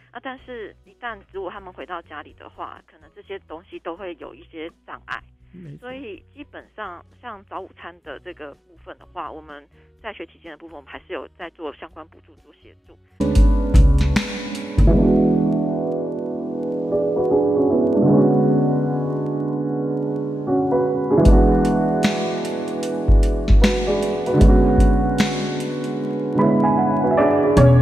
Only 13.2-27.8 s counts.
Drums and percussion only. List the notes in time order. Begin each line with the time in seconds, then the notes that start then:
13.21 closed hi-hat
13.35 kick, closed hi-hat
13.74 kick, closed hi-hat
13.98 snare, closed hi-hat
14.16 finger snap, snare, closed hi-hat
14.55 closed hi-hat
14.78 kick, closed hi-hat
21.25 kick, closed hi-hat
21.65 closed hi-hat
22.03 finger snap, snare, closed hi-hat
22.45 closed hi-hat
22.68 closed hi-hat
22.83 closed hi-hat
23.08 kick
23.23 closed hi-hat
23.48 kick, snare
23.64 finger snap, snare, closed hi-hat
24.02 closed hi-hat
24.26 closed hi-hat
24.41 kick, closed hi-hat
24.78 kick, closed hi-hat
25.18 finger snap, snare, closed hi-hat
25.60 closed hi-hat
25.84 closed hi-hat
27.57 closed hi-hat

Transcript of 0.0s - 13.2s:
啊，但是一旦如果他们回到家里的话，可能这些东西都会有一些障碍。所以基本上，像早午餐的这个部分的话，我们在学期间的部分，我们还是有在做相关补助、做协助。